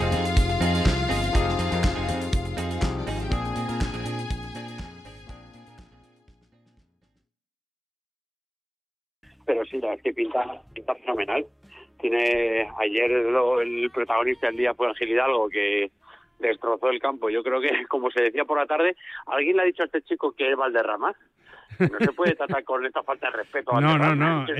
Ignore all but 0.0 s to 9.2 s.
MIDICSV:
0, 0, Header, 1, 7, 480
1, 0, Start_track
1, 0, Tempo, 493016
1, 1312, Time_signature, 4, 2, 24, 8
1, 8987, End_track
2, 0, Start_track
2, 0, Title_t, "String section"
2, 0, Program_c, 0, 48
2, 0, Note_on_c, 0, 65, 82
2, 0, Note_on_c, 0, 77, 109
2, 2828, Note_off_c, 0, 65, 0
2, 2830, Note_off_c, 0, 77, 0
2, 2909, Note_on_c, 0, 62, 54
2, 2909, Note_on_c, 0, 74, 65
2, 2989, Note_off_c, 0, 62, 0
2, 2989, Note_off_c, 0, 74, 0
2, 2996, Note_on_c, 0, 63, 69
2, 3000, Note_on_c, 0, 75, 69
2, 3073, Note_off_c, 0, 63, 0
2, 3075, Note_off_c, 0, 75, 0
2, 3076, Note_on_c, 0, 65, 74
2, 3080, Note_on_c, 0, 77, 80
2, 3150, Note_on_c, 0, 79, 83
2, 3152, Note_off_c, 0, 65, 0
2, 3154, Note_on_c, 0, 67, 72
2, 3155, Note_off_c, 0, 77, 0
2, 3230, Note_off_c, 0, 79, 0
2, 3230, Note_on_c, 0, 68, 93
2, 3230, Note_on_c, 0, 80, 102
2, 3231, Note_off_c, 0, 67, 0
2, 6794, Note_off_c, 0, 68, 0
2, 6794, Note_off_c, 0, 80, 0
2, 8987, End_track
3, 0, Start_track
3, 0, Title_t, "Clean electric guitar"
3, 0, Program_c, 1, 27
3, 4, Note_on_c, 1, 68, 87
3, 14, Note_on_c, 1, 63, 78
3, 20, Note_on_c, 1, 60, 64
3, 100, Note_off_c, 1, 60, 0
3, 108, Note_off_c, 1, 63, 0
3, 110, Note_off_c, 1, 68, 0
3, 112, Note_on_c, 1, 60, 66
3, 119, Note_on_c, 1, 63, 75
3, 122, Note_on_c, 1, 68, 86
3, 236, Note_off_c, 1, 68, 0
3, 244, Note_off_c, 1, 63, 0
3, 273, Note_off_c, 1, 60, 0
3, 591, Note_on_c, 1, 60, 84
3, 602, Note_on_c, 1, 63, 87
3, 608, Note_on_c, 1, 68, 90
3, 713, Note_off_c, 1, 68, 0
3, 717, Note_off_c, 1, 63, 0
3, 724, Note_off_c, 1, 60, 0
3, 725, Note_on_c, 1, 68, 84
3, 728, Note_on_c, 1, 63, 63
3, 735, Note_on_c, 1, 60, 58
3, 878, Note_off_c, 1, 68, 0
3, 879, Note_off_c, 1, 63, 0
3, 883, Note_off_c, 1, 60, 0
3, 1060, Note_on_c, 1, 60, 94
3, 1069, Note_on_c, 1, 63, 95
3, 1073, Note_on_c, 1, 68, 102
3, 1181, Note_off_c, 1, 68, 0
3, 1187, Note_off_c, 1, 63, 0
3, 1261, Note_off_c, 1, 60, 0
3, 1306, Note_on_c, 1, 60, 92
3, 1315, Note_on_c, 1, 63, 101
3, 1317, Note_on_c, 1, 68, 98
3, 1416, Note_off_c, 1, 68, 0
3, 1427, Note_off_c, 1, 63, 0
3, 1504, Note_off_c, 1, 60, 0
3, 1543, Note_on_c, 1, 60, 69
3, 1554, Note_on_c, 1, 63, 70
3, 1558, Note_on_c, 1, 68, 81
3, 1664, Note_off_c, 1, 63, 0
3, 1665, Note_off_c, 1, 68, 0
3, 1667, Note_off_c, 1, 60, 0
3, 1669, Note_on_c, 1, 70, 64
3, 1675, Note_on_c, 1, 63, 64
3, 1678, Note_on_c, 1, 60, 52
3, 1766, Note_off_c, 1, 60, 0
3, 1772, Note_off_c, 1, 63, 0
3, 1786, Note_off_c, 1, 70, 0
3, 1904, Note_on_c, 1, 68, 76
3, 1912, Note_on_c, 1, 63, 77
3, 1915, Note_on_c, 1, 60, 67
3, 2009, Note_off_c, 1, 60, 0
3, 2016, Note_off_c, 1, 63, 0
3, 2021, Note_on_c, 1, 60, 69
3, 2022, Note_off_c, 1, 68, 0
3, 2027, Note_on_c, 1, 63, 78
3, 2034, Note_on_c, 1, 68, 70
3, 2142, Note_off_c, 1, 68, 0
3, 2155, Note_off_c, 1, 63, 0
3, 2185, Note_off_c, 1, 60, 0
3, 2502, Note_on_c, 1, 60, 85
3, 2509, Note_on_c, 1, 63, 93
3, 2515, Note_on_c, 1, 68, 93
3, 2623, Note_off_c, 1, 68, 0
3, 2631, Note_off_c, 1, 63, 0
3, 2635, Note_on_c, 1, 68, 83
3, 2637, Note_off_c, 1, 60, 0
3, 2643, Note_on_c, 1, 63, 66
3, 2648, Note_on_c, 1, 60, 58
3, 2791, Note_off_c, 1, 68, 0
3, 2795, Note_off_c, 1, 63, 0
3, 2798, Note_off_c, 1, 60, 0
3, 2987, Note_on_c, 1, 60, 89
3, 2996, Note_on_c, 1, 63, 92
3, 3004, Note_on_c, 1, 68, 105
3, 3107, Note_off_c, 1, 68, 0
3, 3116, Note_off_c, 1, 63, 0
3, 3183, Note_off_c, 1, 60, 0
3, 3223, Note_on_c, 1, 60, 81
3, 3232, Note_on_c, 1, 62, 95
3, 3238, Note_on_c, 1, 68, 116
3, 3345, Note_off_c, 1, 68, 0
3, 3354, Note_off_c, 1, 62, 0
3, 3421, Note_off_c, 1, 60, 0
3, 3462, Note_on_c, 1, 60, 61
3, 3471, Note_on_c, 1, 62, 72
3, 3476, Note_on_c, 1, 68, 71
3, 3582, Note_off_c, 1, 62, 0
3, 3585, Note_off_c, 1, 68, 0
3, 3588, Note_off_c, 1, 60, 0
3, 3588, Note_on_c, 1, 70, 68
3, 3594, Note_on_c, 1, 62, 58
3, 3599, Note_on_c, 1, 60, 52
3, 3694, Note_off_c, 1, 60, 0
3, 3697, Note_off_c, 1, 62, 0
3, 3711, Note_off_c, 1, 70, 0
3, 3834, Note_on_c, 1, 68, 78
3, 3841, Note_on_c, 1, 62, 74
3, 3847, Note_on_c, 1, 60, 70
3, 3934, Note_off_c, 1, 60, 0
3, 3941, Note_off_c, 1, 62, 0
3, 3945, Note_on_c, 1, 60, 56
3, 3949, Note_off_c, 1, 68, 0
3, 3953, Note_on_c, 1, 62, 68
3, 3960, Note_on_c, 1, 68, 67
3, 4075, Note_off_c, 1, 68, 0
3, 4082, Note_off_c, 1, 62, 0
3, 4107, Note_off_c, 1, 60, 0
3, 4436, Note_on_c, 1, 60, 87
3, 4444, Note_on_c, 1, 62, 90
3, 4449, Note_on_c, 1, 68, 88
3, 4554, Note_off_c, 1, 68, 0
3, 4561, Note_off_c, 1, 62, 0
3, 4564, Note_off_c, 1, 60, 0
3, 4565, Note_on_c, 1, 68, 69
3, 4573, Note_on_c, 1, 62, 67
3, 4576, Note_on_c, 1, 60, 61
3, 4716, Note_off_c, 1, 68, 0
3, 4719, Note_off_c, 1, 62, 0
3, 4721, Note_off_c, 1, 60, 0
3, 4920, Note_on_c, 1, 60, 89
3, 4927, Note_on_c, 1, 62, 107
3, 4934, Note_on_c, 1, 68, 104
3, 5035, Note_off_c, 1, 68, 0
3, 5043, Note_off_c, 1, 62, 0
3, 5109, Note_off_c, 1, 60, 0
3, 5160, Note_on_c, 1, 60, 86
3, 5166, Note_on_c, 1, 62, 95
3, 5173, Note_on_c, 1, 68, 99
3, 5274, Note_off_c, 1, 68, 0
3, 5283, Note_off_c, 1, 62, 0
3, 5349, Note_off_c, 1, 60, 0
3, 5402, Note_on_c, 1, 60, 67
3, 5406, Note_on_c, 1, 62, 70
3, 5417, Note_on_c, 1, 68, 83
3, 5525, Note_off_c, 1, 68, 0
3, 5527, Note_off_c, 1, 62, 0
3, 5529, Note_off_c, 1, 60, 0
3, 5529, Note_on_c, 1, 70, 62
3, 5538, Note_on_c, 1, 62, 64
3, 5540, Note_on_c, 1, 60, 51
3, 5623, Note_off_c, 1, 60, 0
3, 5633, Note_off_c, 1, 62, 0
3, 5642, Note_off_c, 1, 70, 0
3, 5762, Note_on_c, 1, 68, 85
3, 5768, Note_on_c, 1, 62, 72
3, 5774, Note_on_c, 1, 60, 71
3, 5863, Note_off_c, 1, 60, 0
3, 5864, Note_off_c, 1, 62, 0
3, 5871, Note_off_c, 1, 68, 0
3, 5875, Note_on_c, 1, 60, 67
3, 5875, Note_on_c, 1, 62, 67
3, 5883, Note_on_c, 1, 68, 74
3, 5996, Note_off_c, 1, 68, 0
3, 6004, Note_off_c, 1, 62, 0
3, 6033, Note_off_c, 1, 60, 0
3, 6350, Note_on_c, 1, 60, 73
3, 6360, Note_on_c, 1, 62, 74
3, 6366, Note_on_c, 1, 68, 85
3, 6467, Note_off_c, 1, 68, 0
3, 6471, Note_off_c, 1, 62, 0
3, 6476, Note_off_c, 1, 60, 0
3, 6479, Note_on_c, 1, 68, 68
3, 6483, Note_on_c, 1, 62, 59
3, 6487, Note_on_c, 1, 60, 60
3, 6634, Note_off_c, 1, 68, 0
3, 6636, Note_off_c, 1, 62, 0
3, 6638, Note_off_c, 1, 60, 0
3, 6831, Note_on_c, 1, 60, 100
3, 6839, Note_on_c, 1, 62, 96
3, 6844, Note_on_c, 1, 68, 104
3, 6951, Note_off_c, 1, 68, 0
3, 6961, Note_off_c, 1, 62, 0
3, 7027, Note_off_c, 1, 60, 0
3, 8987, End_track
4, 0, Start_track
4, 0, Title_t, "Tine electric piano"
4, 0, Program_c, 2, 4
4, 0, Control_c, 2, 64, 127
4, 0, Note_on_c, 2, 53, 83
4, 0, Note_on_c, 2, 60, 75
4, 0, Note_on_c, 2, 63, 69
4, 0, Note_on_c, 2, 67, 76
4, 0, Note_on_c, 2, 68, 86
4, 1265, Note_off_c, 2, 53, 0
4, 1269, Note_off_c, 2, 60, 0
4, 1273, Note_off_c, 2, 63, 0
4, 1277, Note_off_c, 2, 67, 0
4, 1282, Note_off_c, 2, 68, 0
4, 1290, Note_on_c, 2, 53, 84
4, 1301, Note_on_c, 2, 60, 71
4, 1307, Note_on_c, 2, 63, 71
4, 1317, Note_on_c, 2, 67, 74
4, 1323, Note_on_c, 2, 68, 89
4, 2709, Note_off_c, 2, 53, 0
4, 2715, Note_off_c, 2, 60, 0
4, 2718, Note_off_c, 2, 63, 0
4, 2723, Note_off_c, 2, 67, 0
4, 2726, Note_off_c, 2, 68, 0
4, 2734, Note_on_c, 2, 53, 58
4, 2741, Note_on_c, 2, 60, 56
4, 2743, Note_on_c, 2, 63, 57
4, 2749, Note_on_c, 2, 67, 53
4, 2753, Note_on_c, 2, 68, 61
4, 3212, Note_off_c, 2, 60, 0
4, 3212, Note_on_c, 2, 46, 87
4, 3221, Note_off_c, 2, 53, 0
4, 3221, Note_on_c, 2, 58, 73
4, 3224, Note_on_c, 2, 60, 76
4, 3226, Note_off_c, 2, 63, 0
4, 3228, Note_off_c, 2, 67, 0
4, 3228, Note_off_c, 2, 68, 0
4, 3232, Note_on_c, 2, 62, 72
4, 3240, Control_c, 2, 64, 0
4, 3240, Note_on_c, 2, 68, 98
4, 3400, Control_c, 2, 64, 127
4, 5102, Note_off_c, 2, 46, 0
4, 5106, Note_off_c, 2, 58, 0
4, 5108, Note_off_c, 2, 60, 0
4, 5112, Note_off_c, 2, 62, 0
4, 5116, Note_off_c, 2, 68, 0
4, 5129, Note_on_c, 2, 46, 81
4, 5136, Note_on_c, 2, 58, 72
4, 5142, Note_on_c, 2, 60, 67
4, 5152, Note_on_c, 2, 62, 78
4, 5160, Note_on_c, 2, 68, 88
4, 7024, Note_off_c, 2, 46, 0
4, 7028, Note_off_c, 2, 58, 0
4, 7031, Note_off_c, 2, 60, 0
4, 7036, Note_off_c, 2, 62, 0
4, 7040, Note_off_c, 2, 68, 0
4, 7087, Control_c, 2, 64, 0
4, 8987, End_track
5, 0, Start_track
5, 0, Title_t, "Fingered electric bass"
5, 0, Program_c, 3, 33
5, 1, Note_on_c, 3, 29, 96
5, 111, Note_on_c, 3, 41, 95
5, 125, Note_off_c, 3, 29, 0
5, 356, Note_on_c, 3, 29, 98
5, 371, Note_off_c, 3, 41, 0
5, 542, Note_off_c, 3, 29, 0
5, 587, Note_on_c, 3, 41, 98
5, 776, Note_off_c, 3, 41, 0
5, 836, Note_on_c, 3, 36, 110
5, 1021, Note_off_c, 3, 36, 0
5, 1067, Note_on_c, 3, 31, 98
5, 1255, Note_off_c, 3, 31, 0
5, 1312, Note_on_c, 3, 29, 101
5, 1498, Note_off_c, 3, 29, 0
5, 1545, Note_on_c, 3, 41, 101
5, 1646, Note_off_c, 3, 41, 0
5, 1675, Note_on_c, 3, 41, 106
5, 1764, Note_off_c, 3, 41, 0
5, 1794, Note_on_c, 3, 29, 84
5, 1891, Note_off_c, 3, 29, 0
5, 1919, Note_on_c, 3, 29, 99
5, 2028, Note_on_c, 3, 41, 99
5, 2043, Note_off_c, 3, 29, 0
5, 2216, Note_off_c, 3, 41, 0
5, 2270, Note_on_c, 3, 29, 102
5, 2456, Note_off_c, 3, 29, 0
5, 2508, Note_on_c, 3, 41, 115
5, 2695, Note_off_c, 3, 41, 0
5, 2747, Note_on_c, 3, 36, 99
5, 2934, Note_off_c, 3, 36, 0
5, 2991, Note_on_c, 3, 32, 98
5, 3177, Note_off_c, 3, 32, 0
5, 3232, Note_on_c, 3, 34, 108
5, 3417, Note_off_c, 3, 34, 0
5, 3468, Note_on_c, 3, 46, 97
5, 3567, Note_off_c, 3, 46, 0
5, 3595, Note_on_c, 3, 46, 104
5, 3683, Note_off_c, 3, 46, 0
5, 3707, Note_on_c, 3, 34, 88
5, 3807, Note_off_c, 3, 34, 0
5, 3832, Note_on_c, 3, 34, 87
5, 3921, Note_off_c, 3, 34, 0
5, 3943, Note_on_c, 3, 46, 105
5, 4132, Note_off_c, 3, 46, 0
5, 4192, Note_on_c, 3, 34, 99
5, 4377, Note_off_c, 3, 34, 0
5, 4422, Note_on_c, 3, 46, 103
5, 4669, Note_on_c, 3, 41, 83
5, 4684, Note_off_c, 3, 46, 0
5, 4856, Note_off_c, 3, 41, 0
5, 4907, Note_on_c, 3, 32, 85
5, 5095, Note_off_c, 3, 32, 0
5, 5156, Note_on_c, 3, 34, 105
5, 5340, Note_off_c, 3, 34, 0
5, 5394, Note_on_c, 3, 46, 99
5, 5491, Note_off_c, 3, 46, 0
5, 5522, Note_on_c, 3, 46, 90
5, 5608, Note_off_c, 3, 46, 0
5, 5634, Note_on_c, 3, 34, 99
5, 5731, Note_off_c, 3, 34, 0
5, 5755, Note_on_c, 3, 34, 91
5, 5844, Note_off_c, 3, 34, 0
5, 5860, Note_on_c, 3, 46, 93
5, 6051, Note_off_c, 3, 46, 0
5, 6112, Note_on_c, 3, 34, 86
5, 6299, Note_off_c, 3, 34, 0
5, 6348, Note_on_c, 3, 46, 101
5, 6593, Note_on_c, 3, 41, 82
5, 6607, Note_off_c, 3, 46, 0
5, 6779, Note_off_c, 3, 41, 0
5, 6826, Note_on_c, 3, 32, 88
5, 7016, Note_off_c, 3, 32, 0
5, 8987, End_track
6, 0, Start_track
6, 0, Title_t, "Muted clean electric guitar strokes"
6, 247, Note_on_c, 9, 29, 46
6, 345, Note_off_c, 9, 29, 0
6, 361, Note_on_c, 9, 29, 41
6, 459, Note_off_c, 9, 29, 0
6, 482, Note_on_c, 9, 29, 44
6, 580, Note_off_c, 9, 29, 0
6, 955, Note_on_c, 9, 29, 39
6, 1053, Note_off_c, 9, 29, 0
6, 1192, Note_on_c, 9, 29, 49
6, 1290, Note_off_c, 9, 29, 0
6, 1428, Note_on_c, 9, 29, 54
6, 1525, Note_off_c, 9, 29, 0
6, 1778, Note_on_c, 9, 29, 41
6, 1875, Note_off_c, 9, 29, 0
6, 2153, Note_on_c, 9, 29, 46
6, 2251, Note_off_c, 9, 29, 0
6, 2263, Note_on_c, 9, 29, 53
6, 2360, Note_off_c, 9, 29, 0
6, 2391, Note_on_c, 9, 29, 47
6, 2489, Note_off_c, 9, 29, 0
6, 2874, Note_on_c, 9, 29, 47
6, 2971, Note_off_c, 9, 29, 0
6, 3119, Note_on_c, 9, 29, 43
6, 3216, Note_off_c, 9, 29, 0
6, 3357, Note_on_c, 9, 29, 45
6, 3454, Note_off_c, 9, 29, 0
6, 3706, Note_on_c, 9, 29, 50
6, 3803, Note_off_c, 9, 29, 0
6, 4087, Note_on_c, 9, 29, 55
6, 4184, Note_off_c, 9, 29, 0
6, 4196, Note_on_c, 9, 29, 35
6, 4293, Note_off_c, 9, 29, 0
6, 4325, Note_on_c, 9, 29, 45
6, 4423, Note_off_c, 9, 29, 0
6, 4813, Note_on_c, 9, 29, 36
6, 4910, Note_off_c, 9, 29, 0
6, 5047, Note_on_c, 9, 29, 53
6, 5144, Note_off_c, 9, 29, 0
6, 5286, Note_on_c, 9, 29, 52
6, 5383, Note_off_c, 9, 29, 0
6, 5634, Note_on_c, 9, 29, 38
6, 5732, Note_off_c, 9, 29, 0
6, 6008, Note_on_c, 9, 29, 51
6, 6105, Note_off_c, 9, 29, 0
6, 6121, Note_on_c, 9, 29, 40
6, 6219, Note_off_c, 9, 29, 0
6, 6243, Note_on_c, 9, 29, 45
6, 6340, Note_off_c, 9, 29, 0
6, 6718, Note_on_c, 9, 29, 41
6, 6815, Note_off_c, 9, 29, 0
6, 6963, Note_on_c, 9, 29, 44
6, 7060, Note_off_c, 9, 29, 0
6, 8987, End_track
7, 0, Start_track
7, 0, Title_t, "Drums"
7, 5, Note_on_c, 9, 42, 37
7, 103, Note_off_c, 9, 42, 0
7, 118, Note_on_c, 9, 42, 62
7, 215, Note_off_c, 9, 42, 0
7, 246, Note_on_c, 9, 42, 51
7, 344, Note_off_c, 9, 42, 0
7, 358, Note_on_c, 9, 36, 116
7, 359, Note_on_c, 9, 42, 99
7, 455, Note_off_c, 9, 36, 0
7, 457, Note_off_c, 9, 42, 0
7, 481, Note_on_c, 9, 42, 36
7, 578, Note_off_c, 9, 42, 0
7, 601, Note_on_c, 9, 42, 65
7, 699, Note_off_c, 9, 42, 0
7, 729, Note_on_c, 9, 42, 52
7, 826, Note_off_c, 9, 42, 0
7, 834, Note_on_c, 9, 36, 100
7, 837, Note_on_c, 9, 39, 73
7, 844, Note_on_c, 9, 38, 102
7, 931, Note_off_c, 9, 36, 0
7, 935, Note_off_c, 9, 39, 0
7, 942, Note_off_c, 9, 38, 0
7, 1081, Note_on_c, 9, 46, 67
7, 1178, Note_off_c, 9, 46, 0
7, 1206, Note_on_c, 9, 42, 51
7, 1303, Note_off_c, 9, 42, 0
7, 1314, Note_on_c, 9, 36, 104
7, 1317, Note_on_c, 9, 42, 77
7, 1411, Note_off_c, 9, 36, 0
7, 1414, Note_off_c, 9, 42, 0
7, 1453, Note_on_c, 9, 38, 36
7, 1547, Note_on_c, 9, 42, 76
7, 1550, Note_off_c, 9, 38, 0
7, 1644, Note_off_c, 9, 42, 0
7, 1675, Note_on_c, 9, 42, 51
7, 1772, Note_off_c, 9, 42, 0
7, 1792, Note_on_c, 9, 36, 120
7, 1792, Note_on_c, 9, 39, 100
7, 1798, Note_on_c, 9, 38, 127
7, 1889, Note_off_c, 9, 36, 0
7, 1889, Note_off_c, 9, 39, 0
7, 1896, Note_off_c, 9, 38, 0
7, 2031, Note_on_c, 9, 42, 67
7, 2128, Note_off_c, 9, 42, 0
7, 2157, Note_on_c, 9, 42, 54
7, 2254, Note_off_c, 9, 42, 0
7, 2267, Note_on_c, 9, 42, 101
7, 2270, Note_on_c, 9, 36, 127
7, 2365, Note_off_c, 9, 42, 0
7, 2367, Note_off_c, 9, 36, 0
7, 2386, Note_on_c, 9, 42, 35
7, 2484, Note_off_c, 9, 42, 0
7, 2510, Note_on_c, 9, 42, 67
7, 2607, Note_off_c, 9, 42, 0
7, 2637, Note_on_c, 9, 42, 49
7, 2734, Note_off_c, 9, 42, 0
7, 2746, Note_on_c, 9, 39, 89
7, 2747, Note_on_c, 9, 36, 104
7, 2753, Note_on_c, 9, 38, 104
7, 2844, Note_off_c, 9, 39, 0
7, 2845, Note_off_c, 9, 36, 0
7, 2851, Note_off_c, 9, 38, 0
7, 2990, Note_on_c, 9, 46, 64
7, 3088, Note_off_c, 9, 46, 0
7, 3115, Note_on_c, 9, 42, 46
7, 3212, Note_off_c, 9, 42, 0
7, 3229, Note_on_c, 9, 42, 64
7, 3230, Note_on_c, 9, 36, 105
7, 3326, Note_off_c, 9, 42, 0
7, 3327, Note_off_c, 9, 36, 0
7, 3361, Note_on_c, 9, 42, 38
7, 3458, Note_off_c, 9, 42, 0
7, 3463, Note_on_c, 9, 42, 74
7, 3561, Note_off_c, 9, 42, 0
7, 3592, Note_on_c, 9, 42, 51
7, 3689, Note_off_c, 9, 42, 0
7, 3710, Note_on_c, 9, 36, 122
7, 3712, Note_on_c, 9, 39, 95
7, 3718, Note_on_c, 9, 38, 118
7, 3807, Note_off_c, 9, 36, 0
7, 3809, Note_off_c, 9, 39, 0
7, 3816, Note_off_c, 9, 38, 0
7, 3833, Note_on_c, 9, 42, 37
7, 3930, Note_off_c, 9, 42, 0
7, 3949, Note_on_c, 9, 42, 68
7, 4046, Note_off_c, 9, 42, 0
7, 4078, Note_on_c, 9, 42, 56
7, 4176, Note_off_c, 9, 42, 0
7, 4190, Note_on_c, 9, 42, 92
7, 4192, Note_on_c, 9, 36, 113
7, 4288, Note_off_c, 9, 42, 0
7, 4289, Note_off_c, 9, 36, 0
7, 4311, Note_on_c, 9, 42, 38
7, 4408, Note_off_c, 9, 42, 0
7, 4429, Note_on_c, 9, 42, 69
7, 4526, Note_off_c, 9, 42, 0
7, 4559, Note_on_c, 9, 42, 53
7, 4656, Note_off_c, 9, 42, 0
7, 4665, Note_on_c, 9, 39, 71
7, 4668, Note_on_c, 9, 36, 107
7, 4671, Note_on_c, 9, 38, 93
7, 4762, Note_off_c, 9, 39, 0
7, 4765, Note_off_c, 9, 36, 0
7, 4769, Note_off_c, 9, 38, 0
7, 4916, Note_on_c, 9, 46, 63
7, 5013, Note_off_c, 9, 46, 0
7, 5044, Note_on_c, 9, 42, 50
7, 5141, Note_off_c, 9, 42, 0
7, 5150, Note_on_c, 9, 42, 68
7, 5152, Note_on_c, 9, 36, 99
7, 5247, Note_off_c, 9, 42, 0
7, 5250, Note_off_c, 9, 36, 0
7, 5390, Note_on_c, 9, 42, 71
7, 5487, Note_off_c, 9, 42, 0
7, 5516, Note_on_c, 9, 42, 56
7, 5614, Note_off_c, 9, 42, 0
7, 5634, Note_on_c, 9, 36, 125
7, 5635, Note_on_c, 9, 39, 99
7, 5642, Note_on_c, 9, 38, 119
7, 5731, Note_off_c, 9, 36, 0
7, 5733, Note_off_c, 9, 39, 0
7, 5739, Note_off_c, 9, 38, 0
7, 5876, Note_on_c, 9, 42, 66
7, 5973, Note_off_c, 9, 42, 0
7, 6000, Note_on_c, 9, 42, 51
7, 6098, Note_off_c, 9, 42, 0
7, 6114, Note_on_c, 9, 36, 125
7, 6116, Note_on_c, 9, 38, 66
7, 6211, Note_off_c, 9, 36, 0
7, 6213, Note_off_c, 9, 38, 0
7, 6248, Note_on_c, 9, 38, 60
7, 6345, Note_off_c, 9, 38, 0
7, 6487, Note_on_c, 9, 38, 74
7, 6584, Note_off_c, 9, 38, 0
7, 6593, Note_on_c, 9, 36, 101
7, 6600, Note_on_c, 9, 38, 84
7, 6690, Note_off_c, 9, 36, 0
7, 6697, Note_off_c, 9, 38, 0
7, 6840, Note_on_c, 9, 38, 99
7, 6937, Note_off_c, 9, 38, 0
7, 6968, Note_on_c, 9, 38, 93
7, 7065, Note_off_c, 9, 38, 0
7, 8987, End_track
0, 0, End_of_file